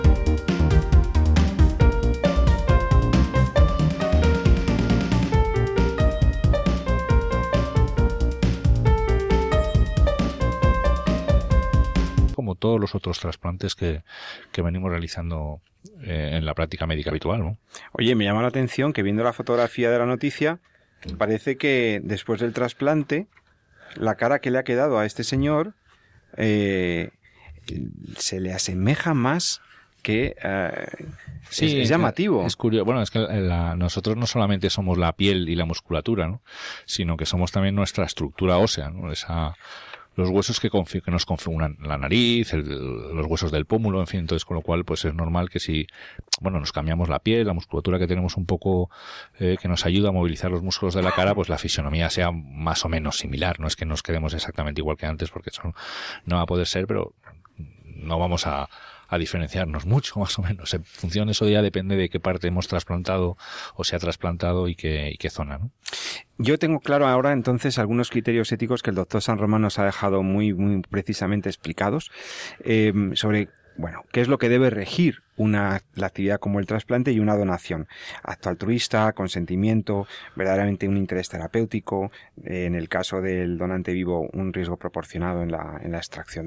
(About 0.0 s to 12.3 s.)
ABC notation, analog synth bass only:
X:1
M:4/4
L:1/16
Q:1/4=136
K:Cdor
V:1 name="Analog synth bass" clef=bass
E,, z E,, z2 E,, E,, z E,, z E,, E,, E,, z E,, z | B,,, z B,,, z2 B,,, B,,, z B,,, z B,,, B,,, C,, z C,, z | E,, z E,, z2 E,, E,, z B,,, z B,,, B,,, B,,, z B,,, z | B,,, z B,,, z B,,, z B,,, z B,,, z B,,, z B,,, z B,,, z |
B,,, z B,,, z B,,, z B,,, z B,,, z B,,, z B,,, z B,,,2- | B,,, z B,,, z B,,, z B,,, z B,,, z B,,, z B,,, z B,,, z | B,,, z B,,, z B,,, z B,,, z B,,, z B,,, z A,,, z A,,, z |]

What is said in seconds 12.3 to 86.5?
como todos los otros trasplantes que, que venimos realizando eh, en la práctica médica habitual. Oye, me llama la atención que viendo la fotografía de la noticia, parece que después del trasplante, la cara que le ha quedado a este señor eh, se le asemeja más que eh, sí, es, llamativo. Es, curioso. Bueno, es que nosotros no solamente somos la piel y la musculatura, ¿no? sino que somos también nuestra estructura ósea, ¿no? Esa, los huesos que, que nos configuran la nariz, los huesos del pómulo, en fin, entonces con lo cual pues es normal que si, bueno, nos cambiamos la piel, la musculatura que tenemos un poco eh, que nos ayuda a movilizar los músculos de la cara, pues la fisionomía sea más o menos similar, no es que nos quedemos exactamente igual que antes porque eso no va a poder ser, pero no vamos a, a diferenciarnos mucho, más o menos. En función eso ya depende de qué parte hemos trasplantado o se ha trasplantado y qué, y qué zona, ¿no? Yo tengo claro ahora entonces algunos criterios éticos que el doctor San Román nos ha dejado muy, muy precisamente explicados eh, sobre bueno, ¿qué es lo que debe regir una, la actividad como el trasplante y una donación? Acto altruista, consentimiento, verdaderamente un interés terapéutico, eh, en el caso del donante vivo, un riesgo proporcionado en la, en la extracción